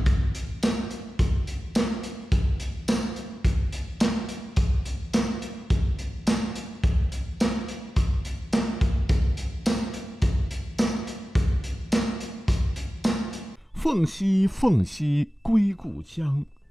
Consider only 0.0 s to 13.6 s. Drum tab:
HH |xxxxxxxx|xxxxxxxx|xxxxxxxx|xxxxxxxx|
TB |--x---x-|--x---x-|--x---x-|--x---x-|
SD |--o---o-|--o---o-|--o---o-|--o---o-|
BD |o---o---|o---o---|o---o---|o---o--o|

HH |xxxxxxxx|xxxxxxxx|
TB |--x---x-|--x---x-|
SD |--o---o-|--o---o-|
BD |o---o---|o---o---|